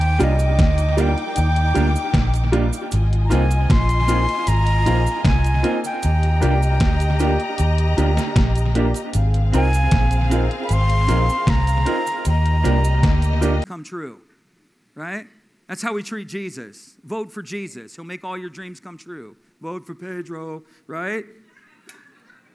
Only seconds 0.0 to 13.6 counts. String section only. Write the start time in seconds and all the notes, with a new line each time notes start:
Already playing: D#4 G5 D6
2.92 F4 D#5 G#5
6.03 G4 D#5 A#5
9.14 C4 G#4 F5
12.26 A#3 G4 D#5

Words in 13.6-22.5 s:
come true, right? That's how we treat Jesus. Vote for Jesus. He'll make all your dreams come true. Vote for Pedro, right?